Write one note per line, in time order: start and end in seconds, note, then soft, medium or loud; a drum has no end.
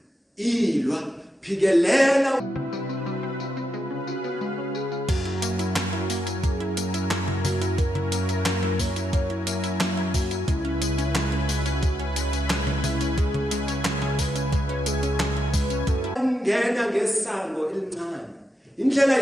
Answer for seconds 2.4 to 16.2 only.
2.40 3.72 C3 medium
2.40 2.50 G3 medium
2.40 3.72 C4 medium
2.40 3.72 D4 medium
2.40 3.08 E4 medium
2.40 3.72 B4 medium
2.40 3.72 E5 medium
2.56 2.67 C4 loud
2.56 mid tom medium
2.73 2.89 G3 loud
2.73 tambourine medium
2.89 3.01 C4 medium
2.89 tambourine soft
3.06 3.22 G3 loud
3.06 3.39 F#4 medium
3.06 tambourine soft
3.23 3.39 C4 loud
3.40 3.51 G3 medium
3.40 4.03 F4 medium
3.40 tambourine medium
3.57 3.68 C4 medium
3.57 tambourine soft
3.74 5.07 C#3 medium
3.74 3.90 G#3 loud
3.74 5.07 C#4 medium
3.74 5.07 G#4 medium
3.74 5.07 B4 medium
3.74 5.07 F5 medium
3.74 tambourine soft
3.91 4.02 C#4 medium
4.07 4.19 F4 medium
4.07 4.76 F#4 loud
4.07 tambourine medium
4.24 4.40 B3 loud
4.24 tambourine soft
4.41 4.57 G#3 loud
4.41 tambourine soft
4.58 4.69 C#4 medium
4.75 4.91 C#4 medium
4.75 5.10 G#4 loud
4.75 tambourine medium
4.92 5.08 F4 medium
4.92 tambourine soft
5.09 10.45 F#2 medium
5.09 10.44 F#3 medium
5.09 5.25 A#3 loud
5.09 16.15 C#4 medium
5.09 16.15 E4 medium
5.09 6.45 F#4 loud
5.09 10.44 A#4 loud
5.09 16.15 G#5 medium
5.09 kick loud
5.09 closed hi-hat medium
5.09 crash loud
5.09 tambourine soft
5.25 5.37 E4 medium
5.25 closed hi-hat soft
5.42 5.58 A#3 loud
5.42 closed hi-hat loud
5.42 tambourine medium
5.59 5.75 E4 loud
5.59 closed hi-hat medium
5.59 tambourine soft
5.76 5.87 A#3 medium
5.76 snare loud
5.76 clap loud
5.76 closed hi-hat medium
5.76 tambourine soft
5.93 6.04 E4 loud
5.93 closed hi-hat soft
6.10 6.26 A#3 loud
6.10 open hi-hat medium
6.10 tambourine medium
6.27 6.38 E4 medium
6.27 closed hi-hat medium
6.27 tambourine soft
6.43 6.60 A#3 loud
6.43 7.11 G#4 loud
6.43 kick loud
6.43 closed hi-hat medium
6.43 tambourine soft
6.60 6.76 E4 loud
6.60 closed hi-hat soft
6.77 6.88 A#3 medium
6.77 closed hi-hat loud
6.77 tambourine medium
6.94 7.05 E4 loud
6.94 closed hi-hat medium
6.94 tambourine soft
7.11 7.27 A#3 loud
7.11 snare loud
7.11 clap loud
7.11 closed hi-hat medium
7.11 tambourine soft
7.28 7.39 E4 medium
7.28 closed hi-hat soft
7.28 mid tom medium
7.45 7.61 A#3 loud
7.45 7.76 F#4 loud
7.45 open hi-hat medium
7.45 mid tom medium
7.45 tambourine medium
7.61 7.77 E4 loud
7.61 closed hi-hat medium
7.61 tambourine soft
7.78 7.90 A#3 medium
7.78 8.42 A#4 loud
7.78 kick loud
7.78 closed hi-hat medium
7.78 tambourine soft
7.95 8.06 E4 loud
7.95 closed hi-hat soft
7.95 mid tom medium
8.12 8.28 A#3 loud
8.12 closed hi-hat loud
8.12 tambourine medium
8.29 8.40 E4 medium
8.29 closed hi-hat medium
8.29 tambourine soft
8.46 8.62 A#3 loud
8.46 8.81 A#4 loud
8.46 snare loud
8.46 clap loud
8.46 closed hi-hat medium
8.46 tambourine soft
8.63 8.79 E4 loud
8.63 snare soft
8.63 closed hi-hat soft
8.79 8.91 A#3 medium
8.79 9.13 C#5 loud
8.79 kick medium
8.79 open hi-hat medium
8.79 tambourine medium
8.96 9.08 E4 loud
8.96 closed hi-hat medium
8.96 tambourine soft
9.13 9.29 A#3 loud
9.13 9.45 C#5 loud
9.13 kick loud
9.13 closed hi-hat medium
9.13 tambourine soft
9.30 9.41 E4 medium
9.30 closed hi-hat soft
9.47 9.63 A#3 loud
9.47 10.16 E4 loud
9.47 closed hi-hat loud
9.47 tambourine medium
9.64 9.80 E4 loud
9.64 closed hi-hat medium
9.64 tambourine soft
9.81 9.92 A#3 medium
9.81 snare loud
9.81 clap loud
9.81 closed hi-hat medium
9.81 tambourine soft
9.97 10.09 E4 loud
9.97 closed hi-hat soft
10.14 10.30 A#3 loud
10.14 10.49 F#4 loud
10.14 kick loud
10.14 open hi-hat medium
10.14 tambourine medium
10.31 10.42 E4 medium
10.31 closed hi-hat medium
10.31 tambourine soft
10.48 15.84 C#2 medium
10.48 15.83 C#3 medium
10.48 10.64 G#3 loud
10.48 11.51 E4 loud
10.48 15.83 B4 loud
10.48 kick loud
10.48 closed hi-hat medium
10.48 tambourine soft
10.65 10.81 C#4 loud
10.65 closed hi-hat soft
10.81 10.93 G#3 medium
10.81 closed hi-hat loud
10.81 tambourine medium
10.98 11.10 C#4 loud
10.98 closed hi-hat medium
10.98 tambourine soft
11.15 11.31 G#3 loud
11.15 snare loud
11.15 clap medium
11.15 closed hi-hat medium
11.15 tambourine soft
11.32 11.43 C#4 medium
11.32 closed hi-hat soft
11.49 11.65 G#3 loud
11.49 12.50 F#4 medium
11.49 open hi-hat medium
11.49 tambourine medium
11.66 11.82 C#4 loud
11.66 closed hi-hat medium
11.66 tambourine soft
11.83 11.94 G#3 medium
11.83 kick loud
11.83 closed hi-hat medium
11.83 tambourine soft
11.99 12.11 C#4 loud
11.99 closed hi-hat soft
12.16 12.32 G#3 loud
12.16 closed hi-hat medium
12.16 tambourine medium
12.33 12.45 C#4 medium
12.33 closed hi-hat medium
12.33 tambourine soft
12.50 12.66 G#3 loud
12.50 snare loud
12.50 clap medium
12.50 closed hi-hat medium
12.50 tambourine soft
12.67 12.83 C#4 loud
12.67 closed hi-hat soft
12.67 mid tom medium
12.84 12.95 G#3 medium
12.84 13.19 E4 loud
12.84 open hi-hat medium
12.84 mid tom loud
12.84 tambourine medium
13.01 13.12 C#4 loud
13.01 closed hi-hat medium
13.01 tambourine soft
13.18 13.34 G#3 loud
13.18 13.85 G#4 loud
13.18 kick loud
13.18 closed hi-hat medium
13.18 tambourine soft
13.34 13.46 C#4 medium
13.34 closed hi-hat soft
13.34 mid tom medium
13.51 13.67 G#3 loud
13.51 closed hi-hat medium
13.51 tambourine medium
13.68 13.84 C#4 loud
13.68 closed hi-hat medium
13.68 tambourine soft
13.85 13.96 G#3 medium
13.85 14.20 G#4 loud
13.85 snare loud
13.85 clap medium
13.85 closed hi-hat medium
13.85 tambourine soft
14.02 14.13 C#4 loud
14.02 snare soft
14.02 closed hi-hat soft
14.19 14.35 G#3 loud
14.19 14.52 B4 loud
14.19 kick medium
14.19 open hi-hat medium
14.19 tambourine medium
14.36 14.47 C#4 medium
14.36 closed hi-hat medium
14.36 tambourine soft
14.52 14.69 G#3 loud
14.52 14.88 B4 loud
14.52 kick loud
14.52 closed hi-hat medium
14.52 tambourine soft
14.69 14.85 C#4 loud
14.69 closed hi-hat soft
14.86 14.97 G#3 medium
14.86 15.53 G#4 loud
14.86 closed hi-hat medium
14.86 tambourine medium
15.03 15.14 C#4 loud
15.03 closed hi-hat medium
15.03 tambourine soft
15.20 15.36 G#3 loud
15.20 snare loud
15.20 clap medium
15.20 closed hi-hat medium
15.20 tambourine soft
15.37 15.48 C#4 medium
15.37 closed hi-hat soft
15.54 15.70 G#3 loud
15.54 15.89 B4 loud
15.54 kick loud
15.54 open hi-hat medium
15.54 tambourine medium
15.70 15.86 C#4 loud
15.70 closed hi-hat medium
15.70 tambourine soft
15.87 16.15 F#2 medium
15.87 16.15 F#3 medium
15.87 15.99 A3 medium
15.87 16.15 A3 loud
15.87 16.15 A4 loud
15.87 kick loud
15.87 closed hi-hat medium
15.87 tambourine soft
16.04 16.15 E4 loud
16.04 closed hi-hat soft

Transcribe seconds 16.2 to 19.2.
ungena ngesango elincane. Indlela